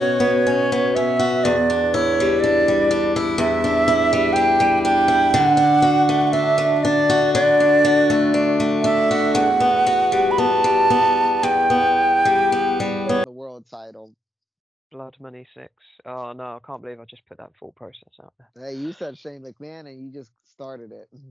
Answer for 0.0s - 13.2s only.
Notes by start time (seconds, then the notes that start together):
Already playing: B2 B3 C#4 F#4 C#5
0.20 B3
0.47 C#4
0.72 B3
0.95 C#4 E5
1.19 F#4
1.44 E2 D5
1.70 D4
1.94 E4 C#5
2.20 G3
2.40 D4 D5
2.68 G3
2.91 D4
3.16 E4
3.38 E2 E5
3.64 D4
3.88 E4
4.13 G3
4.33 D4 G5
4.60 G3
4.83 D4 G5
5.08 E4
5.31 D3 F#5
5.57 D4
5.82 F#4
6.09 A3
6.27 F#5
6.33 D4 E5
6.58 A3
6.76 E5
6.83 D4 D5
7.10 F#4
7.34 D3 D5
7.60 D4
7.85 F#4
8.10 A3
8.34 D4
8.60 A3
8.82 D4 E5
9.11 F#4
9.34 E2 F#5
9.60 B3
9.86 F#4
10.12 G3
10.31 B5
10.38 B3 A5
10.64 G3
10.90 B3
11.43 E2 G5
11.70 B3
12.25 G3
12.52 B3
12.80 G3
13.06 B3 C#5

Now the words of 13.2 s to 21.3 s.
the world title. Blood Money Six. Oh no, I can't believe I just put that full process out there. Hey, you said Shane McMahon and you just started it.